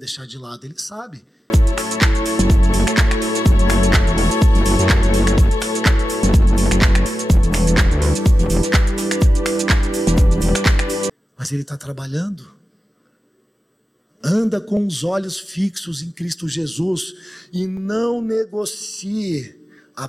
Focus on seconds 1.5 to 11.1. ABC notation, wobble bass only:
X:1
M:4/4
L:1/16
Q:"Swing 16ths" 1/4=125
K:F#phr
V:1 name="Wobble bass" clef=bass
z6 z F,,,3 F,,, z4 z | F,,, F,,,4 E,,,2 z2 F,,, F,,, F,,2 F,,,3- | F,,, z6 F,,,4 F,,,3 z2 | E,,, E,,,4 D,,2 z2 E,,, E,,, z4 z |
z6 z E,,,3 E,,, z4 z |]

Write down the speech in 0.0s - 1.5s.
deixar de lado. Ele sabe